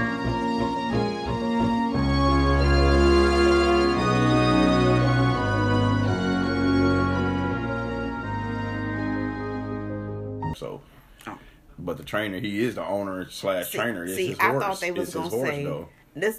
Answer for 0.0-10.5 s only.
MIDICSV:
0, 0, Header, 1, 11, 480
1, 0, Start_track
1, 0, Tempo, 674916
1, 1378, Time_signature, 3, 2, 24, 8
1, 2341, Tempo, 690449
1, 3781, Tempo, 717703
1, 5701, Tempo, 733496
1, 7207, End_track
2, 0, Start_track
2, 0, Title_t, "Flute section"
2, 0, Program_c, 0, 73
2, 0, Note_on_c, 0, 89, 92
2, 159, Note_off_c, 0, 89, 0
2, 1372, Note_on_c, 0, 92, 92
2, 2786, Note_off_c, 0, 92, 0
2, 2819, Note_on_c, 0, 90, 92
2, 4742, Note_on_c, 0, 89, 83
2, 4747, Note_off_c, 0, 90, 0
2, 5988, Note_off_c, 0, 89, 0
2, 6185, Note_on_c, 0, 87, 69
2, 6927, Note_off_c, 0, 87, 0
2, 7207, End_track
3, 0, Start_track
3, 0, Title_t, "Violin section"
3, 0, Program_c, 1, 48
3, 0, Note_on_c, 1, 82, 127
3, 641, Note_off_c, 1, 82, 0
3, 659, Note_on_c, 1, 80, 121
3, 894, Note_on_c, 1, 82, 127
3, 897, Note_off_c, 1, 80, 0
3, 1375, Note_on_c, 1, 85, 127
3, 1378, Note_off_c, 1, 82, 0
3, 1847, Note_off_c, 1, 85, 0
3, 1850, Note_on_c, 1, 89, 127
3, 2794, Note_off_c, 1, 89, 0
3, 2819, Note_on_c, 1, 87, 127
3, 3525, Note_off_c, 1, 87, 0
3, 3546, Note_on_c, 1, 85, 119
3, 3776, Note_on_c, 1, 83, 124
3, 3781, Note_off_c, 1, 85, 0
3, 4253, Note_on_c, 1, 78, 121
3, 4256, Note_off_c, 1, 83, 0
3, 4501, Note_on_c, 1, 85, 117
3, 4502, Note_off_c, 1, 78, 0
3, 4966, Note_on_c, 1, 83, 95
3, 4980, Note_off_c, 1, 85, 0
3, 5211, Note_off_c, 1, 83, 0
3, 5212, Note_on_c, 1, 82, 99
3, 5684, Note_off_c, 1, 82, 0
3, 5692, Note_on_c, 1, 82, 97
3, 6170, Note_off_c, 1, 82, 0
3, 6183, Note_on_c, 1, 80, 71
3, 6906, Note_off_c, 1, 80, 0
3, 7207, End_track
4, 0, Start_track
4, 0, Title_t, "Oboe"
4, 0, Program_c, 2, 68
4, 0, Note_on_c, 2, 73, 88
4, 110, Note_off_c, 2, 73, 0
4, 1379, Note_on_c, 2, 73, 101
4, 4232, Note_off_c, 2, 73, 0
4, 4252, Note_on_c, 2, 70, 87
4, 5672, Note_off_c, 2, 70, 0
4, 5700, Note_on_c, 2, 72, 61
4, 6901, Note_off_c, 2, 72, 0
4, 7207, End_track
5, 0, Start_track
5, 0, Title_t, "Violin section"
5, 0, Program_c, 3, 48
5, 0, Note_on_c, 3, 70, 113
5, 643, Note_off_c, 3, 70, 0
5, 654, Note_on_c, 3, 68, 97
5, 891, Note_on_c, 3, 70, 98
5, 894, Note_off_c, 3, 68, 0
5, 1371, Note_on_c, 3, 73, 111
5, 1376, Note_off_c, 3, 70, 0
5, 1855, Note_off_c, 3, 73, 0
5, 1860, Note_on_c, 3, 77, 127
5, 2818, Note_off_c, 3, 77, 0
5, 2818, Note_on_c, 3, 75, 113
5, 3524, Note_off_c, 3, 75, 0
5, 3536, Note_on_c, 3, 73, 102
5, 3781, Note_off_c, 3, 73, 0
5, 3781, Note_on_c, 3, 71, 101
5, 4259, Note_off_c, 3, 71, 0
5, 4263, Note_on_c, 3, 66, 98
5, 4503, Note_off_c, 3, 66, 0
5, 4510, Note_on_c, 3, 73, 97
5, 4984, Note_off_c, 3, 73, 0
5, 4984, Note_on_c, 3, 71, 85
5, 5219, Note_off_c, 3, 71, 0
5, 5227, Note_on_c, 3, 70, 77
5, 5700, Note_off_c, 3, 70, 0
5, 5708, Note_on_c, 3, 70, 85
5, 6178, Note_off_c, 3, 70, 0
5, 6182, Note_on_c, 3, 68, 67
5, 6906, Note_off_c, 3, 68, 0
5, 7142, Note_on_c, 3, 82, 74
5, 7207, Note_off_c, 3, 82, 0
5, 7207, End_track
6, 0, Start_track
6, 0, Title_t, "Grand piano"
6, 0, Program_c, 4, 0
6, 0, Note_on_c, 4, 34, 80
6, 56, Note_on_c, 4, 61, 67
6, 81, Control_c, 4, 64, 127
6, 170, Note_on_c, 4, 65, 76
6, 249, Note_off_c, 4, 61, 0
6, 286, Note_on_c, 4, 61, 72
6, 365, Note_off_c, 4, 65, 0
6, 411, Note_on_c, 4, 70, 74
6, 483, Note_off_c, 4, 61, 0
6, 541, Note_on_c, 4, 73, 69
6, 605, Note_off_c, 4, 70, 0
6, 658, Note_on_c, 4, 70, 77
6, 730, Note_off_c, 4, 73, 0
6, 767, Note_on_c, 4, 65, 72
6, 849, Note_off_c, 4, 70, 0
6, 888, Note_on_c, 4, 70, 72
6, 963, Note_off_c, 4, 65, 0
6, 1007, Note_on_c, 4, 73, 79
6, 1085, Note_off_c, 4, 70, 0
6, 1141, Note_on_c, 4, 70, 78
6, 1205, Note_off_c, 4, 73, 0
6, 1253, Note_on_c, 4, 61, 74
6, 1332, Note_off_c, 4, 70, 0
6, 1344, Note_off_c, 4, 34, 0
6, 1376, Note_off_c, 4, 61, 0
6, 1381, Note_on_c, 4, 37, 95
6, 1390, Control_c, 4, 64, 0
6, 1498, Note_on_c, 4, 61, 78
6, 1517, Control_c, 4, 64, 127
6, 1619, Note_on_c, 4, 65, 76
6, 1690, Note_off_c, 4, 61, 0
6, 1729, Note_on_c, 4, 61, 77
6, 1810, Note_off_c, 4, 65, 0
6, 1852, Note_on_c, 4, 71, 79
6, 1926, Note_off_c, 4, 61, 0
6, 1974, Note_on_c, 4, 73, 79
6, 2048, Note_off_c, 4, 71, 0
6, 2097, Note_on_c, 4, 71, 83
6, 2169, Note_off_c, 4, 73, 0
6, 2212, Note_on_c, 4, 65, 77
6, 2291, Note_off_c, 4, 71, 0
6, 2337, Note_on_c, 4, 71, 71
6, 2409, Note_off_c, 4, 65, 0
6, 2458, Note_on_c, 4, 73, 82
6, 2530, Note_off_c, 4, 71, 0
6, 2572, Note_on_c, 4, 71, 80
6, 2650, Note_off_c, 4, 73, 0
6, 2699, Note_on_c, 4, 61, 74
6, 2766, Note_off_c, 4, 71, 0
6, 2791, Note_off_c, 4, 37, 0
6, 2807, Note_on_c, 4, 35, 88
6, 2817, Note_off_c, 4, 61, 0
6, 2830, Control_c, 4, 64, 0
6, 2926, Note_on_c, 4, 61, 74
6, 2957, Control_c, 4, 64, 127
6, 3049, Note_on_c, 4, 66, 75
6, 3121, Note_off_c, 4, 61, 0
6, 3178, Note_on_c, 4, 61, 75
6, 3244, Note_off_c, 4, 66, 0
6, 3292, Note_on_c, 4, 71, 78
6, 3370, Note_off_c, 4, 61, 0
6, 3417, Note_on_c, 4, 73, 76
6, 3489, Note_off_c, 4, 71, 0
6, 3537, Note_on_c, 4, 71, 73
6, 3612, Note_off_c, 4, 73, 0
6, 3661, Note_on_c, 4, 66, 75
6, 3733, Note_off_c, 4, 71, 0
6, 3749, Note_off_c, 4, 35, 0
6, 3773, Note_on_c, 4, 71, 65
6, 3853, Note_off_c, 4, 66, 0
6, 3889, Note_on_c, 4, 73, 78
6, 3965, Note_off_c, 4, 71, 0
6, 4016, Note_on_c, 4, 71, 71
6, 4083, Note_off_c, 4, 73, 0
6, 4135, Note_on_c, 4, 61, 66
6, 4209, Note_off_c, 4, 71, 0
6, 4252, Note_on_c, 4, 42, 82
6, 4258, Note_off_c, 4, 61, 0
6, 4273, Control_c, 4, 64, 0
6, 4379, Control_c, 4, 64, 127
6, 4381, Note_on_c, 4, 61, 66
6, 4503, Note_on_c, 4, 65, 70
6, 4577, Note_off_c, 4, 61, 0
6, 4629, Note_on_c, 4, 61, 63
6, 4697, Note_off_c, 4, 65, 0
6, 4742, Note_on_c, 4, 70, 65
6, 4818, Note_off_c, 4, 61, 0
6, 4866, Note_on_c, 4, 73, 63
6, 4933, Note_off_c, 4, 70, 0
6, 4986, Note_on_c, 4, 70, 57
6, 5053, Note_off_c, 4, 73, 0
6, 5104, Note_on_c, 4, 65, 56
6, 5173, Note_off_c, 4, 70, 0
6, 5223, Note_on_c, 4, 70, 58
6, 5292, Note_off_c, 4, 65, 0
6, 5338, Note_on_c, 4, 73, 60
6, 5412, Note_off_c, 4, 70, 0
6, 5458, Note_on_c, 4, 70, 61
6, 5531, Note_off_c, 4, 73, 0
6, 5571, Note_on_c, 4, 61, 52
6, 5653, Note_off_c, 4, 70, 0
6, 5672, Note_off_c, 4, 42, 0
6, 5698, Note_off_c, 4, 61, 0
6, 5700, Note_on_c, 4, 44, 61
6, 5716, Control_c, 4, 64, 0
6, 5818, Control_c, 4, 64, 127
6, 5826, Note_on_c, 4, 60, 48
6, 5946, Note_on_c, 4, 63, 54
6, 6017, Note_off_c, 4, 60, 0
6, 6066, Note_on_c, 4, 60, 47
6, 6138, Note_off_c, 4, 63, 0
6, 6188, Note_on_c, 4, 68, 54
6, 6258, Note_off_c, 4, 60, 0
6, 6308, Note_on_c, 4, 72, 50
6, 6379, Note_off_c, 4, 68, 0
6, 6431, Note_on_c, 4, 68, 52
6, 6499, Note_off_c, 4, 72, 0
6, 6554, Note_on_c, 4, 63, 50
6, 6621, Note_off_c, 4, 68, 0
6, 6668, Note_on_c, 4, 68, 49
6, 6742, Note_off_c, 4, 63, 0
6, 6790, Note_on_c, 4, 72, 55
6, 6860, Note_off_c, 4, 68, 0
6, 6906, Note_on_c, 4, 68, 51
6, 6981, Note_off_c, 4, 72, 0
6, 7025, Note_on_c, 4, 60, 50
6, 7097, Note_off_c, 4, 68, 0
6, 7117, Note_off_c, 4, 44, 0
6, 7134, Note_on_c, 4, 82, 89
6, 7143, Note_off_c, 4, 60, 0
6, 7143, Note_on_c, 4, 39, 65
6, 7157, Control_c, 4, 64, 0
6, 7207, Note_off_c, 4, 39, 0
6, 7207, Note_off_c, 4, 82, 0
6, 7207, End_track
7, 0, Start_track
7, 0, Title_t, "Viola section"
7, 0, Program_c, 5, 48
7, 182, Note_on_c, 5, 65, 83
7, 184, Note_on_c, 5, 61, 80
7, 239, Note_off_c, 5, 65, 0
7, 241, Note_off_c, 5, 61, 0
7, 423, Note_on_c, 5, 65, 86
7, 425, Note_on_c, 5, 61, 84
7, 480, Note_off_c, 5, 65, 0
7, 482, Note_off_c, 5, 61, 0
7, 661, Note_on_c, 5, 61, 83
7, 661, Note_on_c, 5, 65, 91
7, 717, Note_off_c, 5, 61, 0
7, 718, Note_off_c, 5, 65, 0
7, 899, Note_on_c, 5, 61, 82
7, 899, Note_on_c, 5, 65, 87
7, 956, Note_off_c, 5, 61, 0
7, 956, Note_off_c, 5, 65, 0
7, 1137, Note_on_c, 5, 65, 90
7, 1141, Note_on_c, 5, 61, 86
7, 1194, Note_off_c, 5, 65, 0
7, 1198, Note_off_c, 5, 61, 0
7, 1382, Note_on_c, 5, 56, 102
7, 1385, Note_on_c, 5, 61, 103
7, 1605, Note_off_c, 5, 61, 0
7, 1625, Note_on_c, 5, 65, 98
7, 1861, Note_off_c, 5, 65, 0
7, 1872, Note_on_c, 5, 65, 109
7, 2791, Note_off_c, 5, 56, 0
7, 2805, Note_off_c, 5, 65, 0
7, 2817, Note_on_c, 5, 59, 102
7, 2820, Note_on_c, 5, 68, 97
7, 3049, Note_off_c, 5, 59, 0
7, 3056, Note_on_c, 5, 61, 98
7, 3287, Note_off_c, 5, 68, 0
7, 3294, Note_on_c, 5, 66, 107
7, 3538, Note_off_c, 5, 66, 0
7, 3538, Note_on_c, 5, 65, 94
7, 3782, Note_off_c, 5, 65, 0
7, 3783, Note_off_c, 5, 61, 0
7, 3784, Note_on_c, 5, 63, 91
7, 3785, Note_off_c, 5, 63, 0
7, 3785, Note_on_c, 5, 63, 90
7, 4025, Note_on_c, 5, 61, 94
7, 4261, Note_off_c, 5, 63, 0
7, 4262, Note_on_c, 5, 58, 89
7, 4263, Note_off_c, 5, 61, 0
7, 4265, Note_on_c, 5, 66, 92
7, 4738, Note_off_c, 5, 58, 0
7, 4747, Note_on_c, 5, 58, 90
7, 4978, Note_off_c, 5, 58, 0
7, 4985, Note_on_c, 5, 61, 79
7, 5202, Note_off_c, 5, 66, 0
7, 5219, Note_on_c, 5, 65, 75
7, 5453, Note_off_c, 5, 61, 0
7, 5458, Note_off_c, 5, 65, 0
7, 5461, Note_on_c, 5, 61, 79
7, 5704, Note_off_c, 5, 61, 0
7, 5709, Note_on_c, 5, 63, 70
7, 5710, Note_on_c, 5, 60, 74
7, 6987, Note_off_c, 5, 60, 0
7, 6987, Note_off_c, 5, 63, 0
7, 7207, End_track
8, 0, Start_track
8, 0, Title_t, "Clarinet"
8, 0, Program_c, 6, 71
8, 0, Note_on_c, 6, 58, 95
8, 106, Note_off_c, 6, 58, 0
8, 1378, Note_on_c, 6, 59, 107
8, 4232, Note_off_c, 6, 59, 0
8, 4271, Note_on_c, 6, 61, 93
8, 5682, Note_off_c, 6, 61, 0
8, 5702, Note_on_c, 6, 63, 75
8, 6903, Note_off_c, 6, 63, 0
8, 7207, End_track
9, 0, Start_track
9, 0, Title_t, "French horn section"
9, 0, Program_c, 7, 60
9, 0, Note_on_c, 7, 58, 105
9, 659, Note_off_c, 7, 58, 0
9, 661, Note_on_c, 7, 56, 102
9, 893, Note_off_c, 7, 56, 0
9, 898, Note_on_c, 7, 58, 117
9, 1370, Note_off_c, 7, 58, 0
9, 1381, Note_on_c, 7, 61, 118
9, 1741, Note_off_c, 7, 61, 0
9, 1862, Note_on_c, 7, 65, 127
9, 2800, Note_off_c, 7, 65, 0
9, 2825, Note_on_c, 7, 63, 127
9, 3528, Note_off_c, 7, 63, 0
9, 3535, Note_on_c, 7, 61, 98
9, 3775, Note_off_c, 7, 61, 0
9, 3791, Note_on_c, 7, 59, 114
9, 4264, Note_off_c, 7, 59, 0
9, 4265, Note_on_c, 7, 54, 103
9, 4508, Note_off_c, 7, 54, 0
9, 4515, Note_on_c, 7, 61, 103
9, 4984, Note_on_c, 7, 59, 84
9, 4987, Note_off_c, 7, 61, 0
9, 5220, Note_off_c, 7, 59, 0
9, 5224, Note_on_c, 7, 58, 84
9, 5683, Note_off_c, 7, 58, 0
9, 5691, Note_on_c, 7, 58, 80
9, 6169, Note_off_c, 7, 58, 0
9, 6191, Note_on_c, 7, 56, 61
9, 6910, Note_off_c, 7, 56, 0
9, 7207, End_track
10, 0, Start_track
10, 0, Title_t, "Cello section"
10, 0, Program_c, 8, 48
10, 0, Note_on_c, 8, 58, 110
10, 644, Note_off_c, 8, 58, 0
10, 660, Note_on_c, 8, 56, 108
10, 894, Note_on_c, 8, 58, 110
10, 898, Note_off_c, 8, 56, 0
10, 1378, Note_off_c, 8, 58, 0
10, 1381, Note_on_c, 8, 61, 121
10, 1850, Note_off_c, 8, 61, 0
10, 1862, Note_on_c, 8, 65, 127
10, 2818, Note_on_c, 8, 63, 125
10, 2819, Note_off_c, 8, 65, 0
10, 3539, Note_off_c, 8, 63, 0
10, 3546, Note_on_c, 8, 61, 112
10, 3785, Note_off_c, 8, 61, 0
10, 3788, Note_on_c, 8, 59, 101
10, 4262, Note_off_c, 8, 59, 0
10, 4270, Note_on_c, 8, 54, 101
10, 4506, Note_off_c, 8, 54, 0
10, 4514, Note_on_c, 8, 61, 94
10, 4986, Note_off_c, 8, 61, 0
10, 4992, Note_on_c, 8, 59, 92
10, 5224, Note_off_c, 8, 59, 0
10, 5228, Note_on_c, 8, 58, 83
10, 5700, Note_off_c, 8, 58, 0
10, 5708, Note_on_c, 8, 58, 86
10, 6178, Note_off_c, 8, 58, 0
10, 6188, Note_on_c, 8, 56, 62
10, 6894, Note_off_c, 8, 56, 0
10, 7151, Note_on_c, 8, 39, 72
10, 7207, Note_off_c, 8, 39, 0
10, 7207, End_track
11, 0, Start_track
11, 0, Title_t, "Double bass section"
11, 0, Program_c, 10, 48
11, 181, Note_on_c, 10, 34, 96
11, 238, Note_off_c, 10, 34, 0
11, 419, Note_on_c, 10, 34, 87
11, 476, Note_off_c, 10, 34, 0
11, 660, Note_on_c, 10, 34, 88
11, 717, Note_off_c, 10, 34, 0
11, 898, Note_on_c, 10, 34, 103
11, 955, Note_off_c, 10, 34, 0
11, 1138, Note_on_c, 10, 34, 93
11, 1195, Note_off_c, 10, 34, 0
11, 1374, Note_on_c, 10, 37, 105
11, 2787, Note_off_c, 10, 37, 0
11, 2819, Note_on_c, 10, 35, 105
11, 3764, Note_off_c, 10, 35, 0
11, 3780, Note_on_c, 10, 32, 94
11, 4249, Note_off_c, 10, 32, 0
11, 4258, Note_on_c, 10, 30, 97
11, 5216, Note_on_c, 10, 34, 80
11, 5218, Note_off_c, 10, 30, 0
11, 5700, Note_on_c, 10, 32, 74
11, 5701, Note_off_c, 10, 34, 0
11, 6982, Note_off_c, 10, 32, 0
11, 7141, Note_on_c, 10, 39, 77
11, 7207, Note_off_c, 10, 39, 0
11, 7207, End_track
0, 0, End_of_file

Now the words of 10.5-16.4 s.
So, Oh. but the trainer, he is the owner slash See, trainer. It's see, I horse. thought they was it's gonna horse, say though. This.